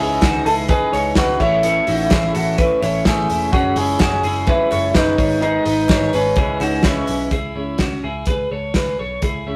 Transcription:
Already playing: clean electric guitar D#4
0.00 picked electric bass C#2, clean electric guitar E3 G#3 C#4 E4 G#4
0.21 picked electric bass C#2, clean electric guitar C#3 E3 G#3 D#4 F#4, kick, snare, clap, closed hi-hat
0.45 picked electric bass C#2, clean electric guitar E3 G#3 D#4 E4 G#4 A4, open hi-hat
0.68 clean electric guitar C#3 E3 G#3 D#4 G#4 B4, kick, closed hi-hat
0.92 picked electric bass C#2, clean electric guitar E3 G#3 D#4 A4 C#5, clap, open hi-hat
1.15 picked electric bass C#2, clean electric guitar C#3 E3 G#3 D#4 F#4 G#4 B4, kick, snare, clap, closed hi-hat
1.40 picked electric bass A1, clean electric guitar A3 C#4 E4 A4 C#5, kick, crash
1.63 clean electric guitar A2 E3 A3 C#4 E4 A4, closed hi-hat
1.86 picked electric bass A1, clean electric guitar A3 C#4 D#4 E4 F#4, open hi-hat
2.10 picked electric bass A1, clean electric guitar A2 E3 A3 C#4 E4 G#4, kick, snare, clap, closed hi-hat
2.34 picked electric bass A1, clean electric guitar A3 C#4 E4 F#4 A4, open hi-hat
2.57 clean electric guitar E3 A3 C#4 E4 B4, kick, closed hi-hat
2.81 picked electric bass A1, clean electric guitar A3 C#4 E4 A4 C#5, clap, open hi-hat
3.05 picked electric bass A1, clean electric guitar A2 E3 A3 C#4 E4 G#4, kick, snare, clap, closed hi-hat
3.29 picked electric bass E1, clean electric guitar A3 C#4 E4, open hi-hat
3.52 picked electric bass F#1, clean electric guitar F#3 G#3 C#4 F#4 G#4, kick, closed hi-hat
3.75 picked electric bass F#1, clean electric guitar G#3 C#4 E4 F#4 G#4, open hi-hat
3.98 picked electric bass F#1, clean electric guitar F#3 G#3 C#4 F#4 G#4, kick, snare, clap, closed hi-hat
4.23 picked electric bass F#1, clean electric guitar G#3 C#4 E4 F#4 G#4, open hi-hat
4.46 clean electric guitar F#3 G#3 C#4 E4 F#4 G#4 B4, kick, closed hi-hat
4.70 picked electric bass F#1, clean electric guitar G#3 C#4 F#4 A4 C#5, clap, open hi-hat
4.93 picked electric bass F#1, clean electric guitar F#3 G#3 C#4 D#4 F#4 G#4 B4, kick, snare, clap, closed hi-hat
5.17 picked electric bass G#1, clean electric guitar G#3 B3 D#4 G#4 C#5, kick, open hi-hat
5.40 clean electric guitar G#2 D#3 G#3 B3 D#4 G#4, closed hi-hat
5.64 picked electric bass G#1, clean electric guitar G#3 B3 D#4 B4 D#5, open hi-hat
5.88 picked electric bass G#1, clean electric guitar G#2 D#3 G#3 B3 D#4 G#4 C#5, kick, snare, clap, closed hi-hat
6.13 picked electric bass G#1, clean electric guitar G#3 B3 C#4 D#4 G#4 B4, open hi-hat
6.36 picked electric bass C#2, clean electric guitar C#3 E3 G#3 C#4 E4 G#4, kick, closed hi-hat
6.59 picked electric bass C#2, clean electric guitar E3 G#3 C#4 D#4 F#4, clap, open hi-hat
6.83 picked electric bass C#2, clean electric guitar C#3 E3 G#3 C#4 E4, kick, snare, clap, closed hi-hat
7.07 picked electric bass B1, clean electric guitar E3 G#3 C#4, open hi-hat
7.31 picked electric bass C#2, clean electric guitar E4 G#4, kick, closed hi-hat
7.56 picked electric bass C#2, clean electric guitar C#4 E4
7.78 picked electric bass C#2, clean electric guitar C#4 F#4, kick, snare, closed hi-hat
8.04 picked electric bass C#2, clean electric guitar E4 G#4
8.26 picked electric bass C#2, clean electric guitar G#4 B4, kick, closed hi-hat
8.52 picked electric bass C#2, clean electric guitar A4 C#5
8.74 picked electric bass C#2, clean electric guitar G#4 B4, kick, snare, closed hi-hat
8.99 picked electric bass B1, clean electric guitar A4 C#5
9.22 picked electric bass C#2, clean electric guitar E4 G#4, kick, closed hi-hat
9.47 picked electric bass C#2, clean electric guitar C#4 E4

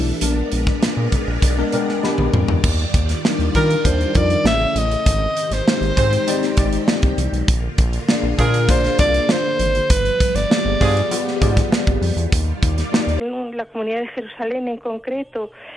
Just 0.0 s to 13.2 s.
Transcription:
Already playing: analog synth bass B1, tine electric piano E3 A3 D4 E4 F#4 G4, string machine G3 D4 A4 E5
0.21 analog synth bass A#1, tine electric piano G#3 B3 D4 A#4, string machine G#3 B3 A#4 D5, closed hi-hat
0.52 analog synth bass A#1, closed hi-hat
0.67 kick, snare
0.82 analog synth bass A#2, snare, closed hi-hat, high conga
0.97 analog synth bass A#2
1.12 kick, closed hi-hat, muted conga, low conga
1.27 analog synth bass A#1
1.42 analog synth bass B1, kick, closed hi-hat, muted conga
1.57 tine electric piano G#3 B3 D4 A#4
1.72 tine electric piano G#3 B3 D4 A#4 G5, closed hi-hat, muted conga, low conga
1.89 tine electric piano G#5, snare
2.03 tine electric piano G#3 B3 D4 G4 B5, snare, high conga
2.18 analog synth bass A#1, high tom
2.33 analog synth bass F2, mid tom, high conga
2.48 analog synth bass E2, floor tom
2.63 analog synth bass D#2, string machine D#3 G3 F4 D5, kick, crash
2.79 closed hi-hat
2.94 analog synth bass D#2, kick, closed hi-hat
3.09 snare, closed hi-hat
3.25 tine electric piano G3 D4 D#4 F4 A#4, snare, high conga
3.39 analog synth bass D#2, closed hi-hat
3.55 analog synth bass D#3, tine electric piano G3 D4 D#4 F4 A#4, horn section G3 A#3 F4 A#4, alto saxophone A#4, kick, closed hi-hat, muted conga
3.71 closed hi-hat
3.85 analog synth bass D#2, tine electric piano G3 D4 D#4 F4 A#4, alto saxophone C5, kick, closed hi-hat, muted conga
4.01 closed hi-hat
4.15 analog synth bass F2, tine electric piano G3 D4 D#4 F4 A#4, alto saxophone D5, kick, closed hi-hat, muted conga
4.30 closed hi-hat
4.45 analog synth bass A1, string machine C#3 A3 E4, tine electric piano A3 C#4 E4 G#4 C#5, alto saxophone E5, snare, high conga
4.75 analog synth bass A1, alto saxophone D#5, closed hi-hat, high conga
4.91 closed hi-hat
5.06 analog synth bass G#1, string machine D#3 C4 G4, kick, closed hi-hat
5.37 closed hi-hat
5.51 analog synth bass G#1, alto saxophone C5, snare, closed hi-hat
5.67 tine electric piano G#3 C4 D#4 G4 C5, snare, high conga
5.81 analog synth bass G#1, closed hi-hat
5.97 analog synth bass G#2, tine electric piano G#3 C4 D#4 G4 C5, horn section G#3 C4 G4 C5, kick, closed hi-hat, muted conga, low conga
6.13 closed hi-hat
6.27 tine electric piano G#3 C4 D#4 G4 D5, closed hi-hat, muted conga
6.43 snare, closed hi-hat
6.57 analog synth bass G#1, tine electric piano G#3 C4 D#4 G4 D5, kick, closed hi-hat, muted conga, low conga
6.73 closed hi-hat
6.88 snare, high conga
7.02 analog synth bass C2, kick, closed hi-hat
7.18 analog synth bass C2, closed hi-hat, high conga
7.32 analog synth bass B1, closed hi-hat
7.48 analog synth bass A#1, string machine D3 A#3 F4, kick, closed hi-hat
7.78 analog synth bass A#1, kick, closed hi-hat
7.93 closed hi-hat
8.08 tine electric piano A#3 D4 F4 G#4 D5, snare, high conga
8.23 analog synth bass A#1
8.38 analog synth bass A#2, horn section F3 G#3 D4 G#4, tine electric piano A#3 D4 F4 G#4 F5, alto saxophone A#4, kick, closed hi-hat, muted conga
8.54 closed hi-hat
8.68 analog synth bass A#1, tine electric piano A#3 D4 F4 G#4 D5, alto saxophone C5, kick, closed hi-hat, muted conga
8.84 snare, closed hi-hat
8.99 analog synth bass C2, tine electric piano A#3 D4 F4 G#4 D5, alto saxophone D5, kick, closed hi-hat
9.14 closed hi-hat
9.29 alto saxophone C5, snare, high conga
9.59 analog synth bass G#1, closed hi-hat, high conga
9.75 closed hi-hat
9.90 analog synth bass G1, string machine F3 G3 B3, alto saxophone B4, kick, closed hi-hat
10.05 closed hi-hat
10.20 kick, closed hi-hat
10.35 analog synth bass G1, alto saxophone D5, snare, closed hi-hat
10.50 tine electric piano B3 F4 G4 G#4 D5, snare, high conga
10.65 analog synth bass G1
10.80 analog synth bass G2, horn section F3 G#3 D4 G#4, tine electric piano B3 F4 G4 G#4 F5, kick, open hi-hat, muted conga, low conga
10.97 closed hi-hat
11.11 tine electric piano B3 F4 G4 G#4 D5, closed hi-hat, muted conga
11.28 snare
11.41 analog synth bass G#2, tine electric piano B3 F4 G4 G#4 D5, kick, closed hi-hat, low conga
11.57 kick, snare, closed hi-hat
11.72 snare, high conga
11.87 analog synth bass G#1, kick, closed hi-hat
12.01 analog synth bass F2, open hi-hat, high conga
12.16 analog synth bass E2, closed hi-hat
12.32 analog synth bass D#2, string machine D#3 G3 F4 D5, kick, closed hi-hat
12.62 analog synth bass D#2, kick, closed hi-hat
12.78 snare, closed hi-hat
12.92 tine electric piano A#3 D#4 F4 G4 D5, snare, high conga
13.07 analog synth bass D#2, closed hi-hat

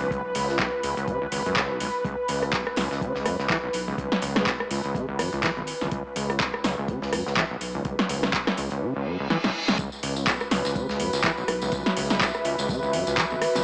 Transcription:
Already playing: analog synth bass B1, analog synth pad B4
0.01 acid bass C#2
0.11 acid bass C#2, kick, closed hi-hat
0.35 acid bass C#2, closed hi-hat, open hi-hat
0.49 snare
0.59 acid bass B1, kick, snare, clap, closed hi-hat
0.84 analog synth bass C#2, acid bass C#2, closed hi-hat, open hi-hat
0.97 acid bass C#2, closed hi-hat
1.08 analog synth bass G#1, acid bass C#3, kick, closed hi-hat
1.22 acid bass C#2
1.32 analog synth bass G#1, acid bass C#2, closed hi-hat, open hi-hat
1.46 analog synth bass C#2, acid bass F#2, closed hi-hat
1.55 acid bass C#2, kick, snare, clap, closed hi-hat
1.70 acid bass B1
1.80 acid bass B1, analog synth bass C#2, closed hi-hat, open hi-hat
2.05 acid bass C#2, kick, closed hi-hat
2.28 acid bass C#2, closed hi-hat, open hi-hat
2.42 cross-stick, closed hi-hat
2.53 acid bass B1, kick, snare, clap, closed hi-hat
2.67 cross-stick
2.76 analog synth bass C#2, acid bass C#2, snare, closed hi-hat, open hi-hat
2.91 acid bass C#2, snare
3.01 analog synth bass C#2, acid bass C#3, kick, closed hi-hat
3.15 acid bass C#2, snare
3.25 analog synth bass C#2, acid bass F#2, cross-stick, closed hi-hat, open hi-hat
3.39 acid bass C#2, snare
3.50 acid bass E3, kick, snare, clap, closed hi-hat
3.64 acid bass B1
3.73 analog synth bass B1, closed hi-hat, open hi-hat
3.88 acid bass C#2
3.98 acid bass C#2, kick, closed hi-hat
4.12 snare
4.22 acid bass C#2, closed hi-hat, open hi-hat
4.36 cross-stick, snare
4.46 acid bass B1, kick, snare, clap, closed hi-hat
4.60 cross-stick
4.71 analog synth bass C#2, acid bass C#2, closed hi-hat, open hi-hat
4.84 acid bass C#2, closed hi-hat
4.95 analog synth bass G#1, acid bass C#3, kick, closed hi-hat
5.09 acid bass C#2
5.19 analog synth bass G#1, acid bass F#2, cross-stick, closed hi-hat, open hi-hat
5.33 acid bass C#2, analog synth bass C#2, closed hi-hat
5.43 acid bass E3, kick, snare, clap, closed hi-hat
5.57 analog synth bass G#1, acid bass B1
5.67 closed hi-hat, open hi-hat
5.81 analog synth bass G#1, acid bass C#2, snare
5.91 acid bass C#2, kick, closed hi-hat
6.16 acid bass C#2, closed hi-hat, open hi-hat
6.30 cross-stick, closed hi-hat
6.39 acid bass B1, kick, snare, clap, closed hi-hat
6.54 cross-stick
6.64 analog synth bass C#2, acid bass C#2, snare, closed hi-hat, open hi-hat
6.78 acid bass C#2
6.88 analog synth bass C#2, acid bass C#3, kick, closed hi-hat
7.02 acid bass C#2, snare
7.13 analog synth bass C#2, acid bass F#2, cross-stick, closed hi-hat, open hi-hat
7.27 acid bass C#2, snare
7.37 acid bass E3, kick, snare, clap, closed hi-hat
7.51 acid bass B1
7.61 analog synth bass B1, closed hi-hat, open hi-hat
7.75 acid bass C#2
7.85 acid bass C#2, kick, closed hi-hat
7.99 snare
8.09 acid bass C#2, closed hi-hat, open hi-hat
8.23 cross-stick, snare
8.33 acid bass B1, kick, snare, clap, closed hi-hat
8.47 cross-stick, snare
8.57 analog synth bass C#2, acid bass C#2, closed hi-hat, open hi-hat
8.71 acid bass C#2, closed hi-hat
8.82 acid bass C#3, reverse cymbal
8.96 acid bass C#2
9.06 acid bass F#2
9.20 acid bass C#2
9.30 acid bass E3, snare
9.44 acid bass B1, snare
9.68 acid bass C#2, snare
9.79 acid bass C#2, ambient pad F#4, analog synth pad B4, kick, closed hi-hat, tambourine
9.92 tambourine
10.03 acid bass C#2, closed hi-hat, open hi-hat
10.14 ambient pad B4, closed hi-hat, tambourine
10.27 acid bass B1, kick, snare, clap, closed hi-hat, tambourine
10.40 cross-stick, tambourine
10.51 analog synth bass C#2, acid bass C#2, ambient pad E5, snare, closed hi-hat, open hi-hat
10.65 acid bass C#2, snare, tambourine
10.76 analog synth bass C#2, acid bass C#3, kick, closed hi-hat, tambourine
10.89 acid bass C#2, snare, tambourine
11.00 analog synth bass C#2, acid bass F#2, closed hi-hat, open hi-hat
11.13 acid bass C#2, snare, tambourine
11.23 acid bass E3, kick, snare, clap, closed hi-hat, tambourine
11.37 acid bass B1, tambourine
11.48 analog synth bass B1, cross-stick, closed hi-hat, open hi-hat
11.62 acid bass C#2, tambourine
11.72 acid bass C#2, kick, closed hi-hat, tambourine
11.86 snare, tambourine
11.96 acid bass C#2, closed hi-hat, open hi-hat
12.10 snare, tambourine
12.21 acid bass B1, kick, snare, clap, closed hi-hat, tambourine
12.34 cross-stick, tambourine
12.45 acid bass C#2, analog synth bass C#2, closed hi-hat, open hi-hat
12.58 acid bass C#2, closed hi-hat, tambourine
12.69 analog synth bass G#1, acid bass C#3, kick, closed hi-hat, tambourine
12.83 acid bass C#2, tambourine
12.93 analog synth bass G#1, acid bass F#2, closed hi-hat, open hi-hat
13.07 acid bass C#2, analog synth bass C#2, closed hi-hat, tambourine
13.17 acid bass E3, kick, snare, clap, closed hi-hat, tambourine
13.30 analog synth bass G#1, acid bass B1, tambourine
13.42 cross-stick, closed hi-hat, open hi-hat
13.55 analog synth bass G#1, acid bass C#2, snare, tambourine

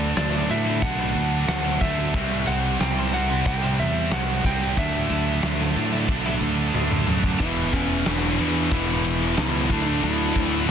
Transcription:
Already playing: fingered electric bass D2, distorted electric guitar D3 F#3 A3 D4 F#4, lead electric guitar D5
0.16 fingered electric bass D2, distorted electric guitar D3 F#3 A3 D4 F#4, lead electric guitar D5, muted clean electric guitar stroke, snare, closed hi-hat
0.32 clean electric guitar D3 A3 B3 F#4
0.49 fingered electric bass A2, distorted electric guitar D3 F#3 A3 D4 F#4, lead electric guitar E5, closed hi-hat
0.65 clean electric guitar D3 A3 B3 F#4
0.82 fingered electric bass B1, distorted electric guitar D3 F#3 A3 D4 F#4, lead electric guitar F#5, muted clean electric guitar stroke, kick, closed hi-hat
0.98 clean electric guitar D3 A3 B3 F#4
1.15 fingered electric bass D2, closed hi-hat
1.48 fingered electric bass D2, distorted electric guitar D3 F#3 A3 D4 F#4, lead electric guitar F#5, snare, closed hi-hat
1.64 muted clean electric guitar stroke
1.81 fingered electric bass D2, distorted electric guitar D3 F#3 A3 D4 F#4, lead electric guitar E5, kick, closed hi-hat
2.14 fingered electric bass C2, distorted electric guitar C3 G3 C4 E4 G4, kick, crash
2.30 muted clean electric guitar stroke
2.46 fingered electric bass C2, clean electric guitar C3 G3 C4 E4, lead electric guitar F#5, closed hi-hat
2.80 fingered electric bass C2, distorted electric guitar C3 G3 C4 E4 G4, lead electric guitar G5, muted clean electric guitar stroke, snare, closed hi-hat
2.96 clean electric guitar C3 G3 C4 E4
3.13 distorted electric guitar C3 G3 C4 E4 G4, lead electric guitar F#5, closed hi-hat
3.29 clean electric guitar C3 G3 C4 E4
3.46 fingered electric bass C2, distorted electric guitar C3 G3 C4 E4 G4, lead electric guitar G5, muted clean electric guitar stroke, kick, closed hi-hat
3.63 clean electric guitar C3 G3 C4 E4, snare
3.79 fingered electric bass E2, lead electric guitar E5, closed hi-hat
4.11 fingered electric bass C2, distorted electric guitar C3 G3 C4 E4 G4, lead electric guitar F#5, snare, closed hi-hat
4.28 muted clean electric guitar stroke
4.44 fingered electric bass C2, distorted electric guitar C3 G3 C4 E4 G4, lead electric guitar G5, kick, closed hi-hat
4.77 fingered electric bass D2, distorted electric guitar D3 F#3 A3 D4 F#4, lead electric guitar E5, kick, closed hi-hat
4.94 muted clean electric guitar stroke
5.10 fingered electric bass D2, clean electric guitar D3 F#3 A3 E4, closed hi-hat
5.43 fingered electric bass D2, distorted electric guitar D3 F#3 A3 D4 F#4, muted clean electric guitar stroke, snare, closed hi-hat
5.59 clean electric guitar D3 F#3 A3 E4, snare
5.76 fingered electric bass A2, distorted electric guitar D3 F#3 A3 D4 F#4, closed hi-hat
5.92 clean electric guitar D3 F#3 A3 E4
6.08 fingered electric bass B1, distorted electric guitar D3 F#3 A3 D4 F#4, muted clean electric guitar stroke, kick, closed hi-hat
6.25 clean electric guitar D3 F#3 A3 E4, snare
6.41 fingered electric bass D2, closed hi-hat
6.73 fingered electric bass D2, distorted electric guitar D3 F#3 A3 D4 F#4, high tom
6.90 muted clean electric guitar stroke, mid tom
7.06 fingered electric bass F#2, distorted electric guitar D3 F#3 A3 D4 F#4, mid tom
7.24 kick
7.40 fingered electric bass E1, distorted electric guitar E2 B2 E3 B3 E4 G#4 B4, lead electric guitar E4, kick, crash
7.73 fingered electric bass E1, lead electric guitar C#4, kick, ride
8.05 fingered electric bass E1, distorted electric guitar E2 B2 E3 B3 E4 G#4 B4, lead electric guitar D4, snare, ride
8.38 fingered electric bass E2, distorted electric guitar E2 B2 E3 B3 E4 G#4 B4, ride
8.71 fingered electric bass E1, distorted electric guitar E2 B2 E3 B3 E4 G#4 B4, lead electric guitar E4, kick, ride
9.05 ride
9.37 fingered electric bass C#2, distorted electric guitar E2 B2 E3 B3 E4 G#4 B4, lead electric guitar E4, snare, ride
9.70 fingered electric bass D2, distorted electric guitar D3 F#3 A3 D4 A4, kick, ride
9.89 lead electric guitar D4
10.03 fingered electric bass D2, distorted electric guitar D3 F#3 A3 D4 A4, lead electric guitar E4, ride
10.36 fingered electric bass D2, kick, ride

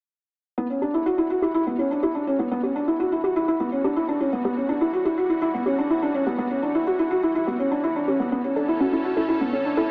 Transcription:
0.58 analog synth pad E2 E3 G3 F#4, felt piano B3, synth arpeggio sound E4
0.70 felt piano C#4
0.82 felt piano D4, synth arpeggio sound G4
0.94 felt piano E4
1.06 synth arpeggio sound E4, felt piano F#4
1.18 felt piano E4, synth arpeggio sound E4
1.30 felt piano F#4
1.42 felt piano E4, synth arpeggio sound G4
1.54 felt piano E4
1.67 felt piano B3, synth arpeggio sound E4
1.79 felt piano C#4, synth arpeggio sound E4
1.91 felt piano D4
2.03 felt piano E4, synth arpeggio sound G4
2.15 felt piano D4
2.27 felt piano C#4, synth arpeggio sound E4
2.39 felt piano B3, synth arpeggio sound E4
2.51 felt piano B3
2.63 felt piano C#4, synth arpeggio sound G4
2.76 felt piano D4
2.88 felt piano E4, synth arpeggio sound E4
3.00 synth arpeggio sound E4, felt piano F#4
3.12 felt piano E4
3.24 felt piano F#4, synth arpeggio sound G4
3.36 felt piano E4
3.48 felt piano E4, synth arpeggio sound E4
3.60 felt piano B3, synth arpeggio sound E4
3.72 felt piano C#4
3.84 felt piano D4, synth arpeggio sound G4
3.96 felt piano E4
4.08 felt piano D4, synth arpeggio sound E4
4.20 felt piano C#4, synth arpeggio sound E4
4.33 felt piano B3
4.45 felt piano B3, synth arpeggio sound G4
4.57 felt piano C#4
4.69 felt piano D4, synth arpeggio sound E4
4.81 felt piano E4, synth arpeggio sound E4
4.93 felt piano F#4
5.05 felt piano E4, synth arpeggio sound G4
5.18 felt piano F#4
5.30 synth arpeggio sound E4, felt piano E4
5.42 synth arpeggio sound E4, felt piano E4
5.54 felt piano B3
5.66 felt piano C#4, synth arpeggio sound G4
5.78 felt piano D4
5.90 synth arpeggio sound E4, felt piano E4
6.03 felt piano D4, synth arpeggio sound E4
6.14 felt piano C#4
6.27 felt piano B3, synth arpeggio sound G4
6.38 felt piano B3
6.51 felt piano C#4, synth arpeggio sound E4
6.63 felt piano D4, synth arpeggio sound E4
6.75 felt piano E4
6.87 felt piano F#4, synth arpeggio sound G4
6.99 felt piano E4
7.11 synth arpeggio sound E4, felt piano F#4
7.23 felt piano E4, synth arpeggio sound E4
7.35 felt piano E4
7.47 felt piano B3, synth arpeggio sound G4
7.59 felt piano C#4
7.71 felt piano D4, synth arpeggio sound E4
7.84 felt piano E4, synth arpeggio sound E4
7.96 felt piano D4
8.08 felt piano C#4, synth arpeggio sound G4
8.20 felt piano B3
8.32 analog synth pad A2 C#4 A4, felt piano B3, synth arpeggio sound C#4
8.44 felt piano C#4
8.56 felt piano D4, synth arpeggio sound A4
8.68 felt piano E4
8.80 synth arpeggio sound C#4, felt piano F#4
8.92 synth arpeggio sound C#4, felt piano E4
9.05 felt piano F#4
9.17 felt piano E4, synth arpeggio sound A4
9.29 felt piano E4
9.41 felt piano B3, synth arpeggio sound C#4
9.53 synth arpeggio sound C#4, felt piano C#4
9.65 felt piano D4
9.77 felt piano E4, synth arpeggio sound A4

